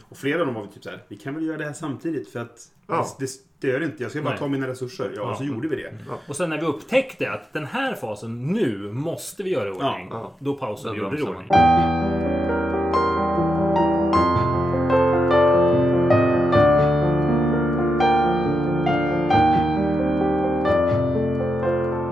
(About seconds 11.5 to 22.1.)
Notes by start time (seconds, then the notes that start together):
11.53 E2 G5
11.77 E3
12.01 G3
12.25 C#4
12.49 A#4
12.73 G4
12.94 A#4 C6
13.17 G3
13.38 E3
13.58 G3
13.76 E3 A#5
13.97 G3
14.13 F2 C6
14.35 C3
14.53 F3
14.73 C4
14.90 A4 C5
15.13 F4
15.31 A4 D5
15.54 F3
15.73 C3
15.93 F3
16.10 C3 D#5
16.34 F3
16.52 D2 D5
16.79 D3
17.02 F3
17.28 A#3
17.53 A#4
17.78 F4
18.00 A#4 G5
18.24 F3
18.45 D3
18.66 F3
18.86 D3 F5
19.11 F3
19.30 D#2 G5
19.56 D#3
19.76 G3
19.99 C4
20.21 G4
20.44 C4
20.65 F2 D5
20.91 C3
21.15 A3
21.40 C4
21.63 F4 C5
21.92 A4